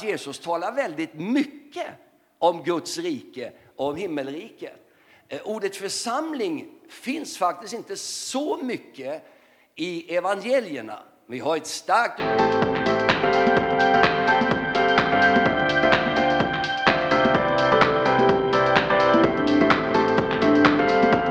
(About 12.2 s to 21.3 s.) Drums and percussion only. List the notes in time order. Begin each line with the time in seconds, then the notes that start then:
12.38 open hi-hat, tambourine
12.52 closed hi-hat, tambourine
12.62 kick, closed hi-hat, tambourine
12.76 clap
12.86 open hi-hat, tambourine
13.00 closed hi-hat, tambourine
13.09 kick, clap, closed hi-hat
13.23 closed hi-hat
13.33 open hi-hat, tambourine
13.47 closed hi-hat, tambourine, high conga
13.56 kick, closed hi-hat, tambourine
13.70 closed hi-hat
13.79 open hi-hat, tambourine
13.94 closed hi-hat, tambourine
14.04 kick, clap, closed hi-hat, tambourine
14.27 open hi-hat, tambourine
14.41 closed hi-hat, tambourine, high conga
14.51 kick, closed hi-hat
14.74 open hi-hat, tambourine
14.88 closed hi-hat, tambourine
14.98 kick, clap, closed hi-hat, tambourine
15.12 closed hi-hat
15.22 open hi-hat, tambourine
15.36 closed hi-hat, tambourine, high conga
15.46 kick, closed hi-hat
15.59 closed hi-hat
15.69 open hi-hat, tambourine
15.82 closed hi-hat, tambourine
15.93 kick, clap, closed hi-hat
16.06 high conga
16.16 open hi-hat, tambourine
16.30 closed hi-hat, tambourine
16.39 kick, closed hi-hat, tambourine
16.54 clap
16.64 open hi-hat, tambourine
16.77 closed hi-hat, tambourine
16.87 kick, clap, closed hi-hat, tambourine
17.01 closed hi-hat
17.11 open hi-hat, tambourine
17.25 closed hi-hat, tambourine, high conga
17.35 kick, closed hi-hat, tambourine
17.48 closed hi-hat
17.58 open hi-hat, tambourine
17.72 closed hi-hat, tambourine
17.82 kick, clap, closed hi-hat, tambourine
18.06 open hi-hat, tambourine
18.18 closed hi-hat, tambourine, high conga
18.29 kick, closed hi-hat, tambourine
18.53 open hi-hat, tambourine
18.66 closed hi-hat, tambourine
18.76 kick, clap, closed hi-hat
18.90 closed hi-hat
19.00 open hi-hat, tambourine
19.13 closed hi-hat, tambourine, high conga
19.24 kick, closed hi-hat, tambourine
19.37 closed hi-hat
19.47 open hi-hat, tambourine
19.61 closed hi-hat, tambourine
19.71 kick, clap, closed hi-hat, tambourine
19.94 open hi-hat, tambourine
20.08 closed hi-hat, tambourine
20.17 kick, closed hi-hat, tambourine
20.32 clap
20.42 open hi-hat, tambourine
20.55 closed hi-hat, tambourine
20.65 kick, clap, closed hi-hat
20.79 closed hi-hat
20.88 open hi-hat, tambourine
21.02 closed hi-hat, tambourine, high conga
21.12 kick, closed hi-hat, tambourine
21.26 closed hi-hat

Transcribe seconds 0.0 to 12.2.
Jesus talar väldigt mycket om Guds rike och om himmelriket. Eh, ordet församling finns faktiskt inte så mycket i evangelierna. Vi har ett starkt